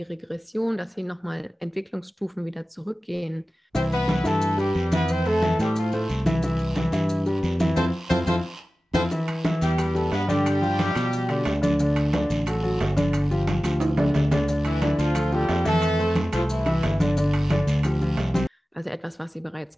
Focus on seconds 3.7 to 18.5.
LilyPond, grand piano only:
\new Staff \with { instrumentName = "Grand piano" } { \time 4/4 \key c \major \tempo 4 = 179 <e e' e''>4 <e e' e''>8 <e e' e''>4 <g g' b'>4 <e e' e''>8~ | <e e' e''>8 <a a' c''>8 <e e' e''>8 <a a' c''>4 <a a' c''>4 <e e' e''>8 | <e e' e''>4 <e e' e''>8 <e e' e''>4 <g g' b'>4 <e e' e''>8 | <c' e' f'>8 r8 <c' e' f'>8 <c' e' f'>8 r4. <c' e' f'>8 |
<e e' e''>4 <e e' e''>4 <g g' b'>8 <g g' b'>4 <d d' d''>8~ | <d d' d''>8 <f f' g'>4 <f f' g'>4 <d d' d''>4 <d d' d''>8 | <d d' d''>4 <d d' d''>4 <fis fis' a'>8 <fis fis' a'>4 <d d' d''>8~ | <d d' d''>8 <f f' g'>4 <f f' g'>4 <d d' d''>4 <d d' d''>8 |
<d d' d''>4 <d d' d''>4 <f f' a'>8 <f f' a'>4 <e e' e''>8~ | <e e' e''>8 <a a' c''>4 <a a' c''>4 <e e' e''>4 <d d' d''>8 | <d d' d''>4 <d d' d''>4 <f f' g'>8 <f f' g'>4 <c c' c''>8 | }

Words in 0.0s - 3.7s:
Regression, dass sie nochmal Entwicklungsstufen wieder zurückgehen.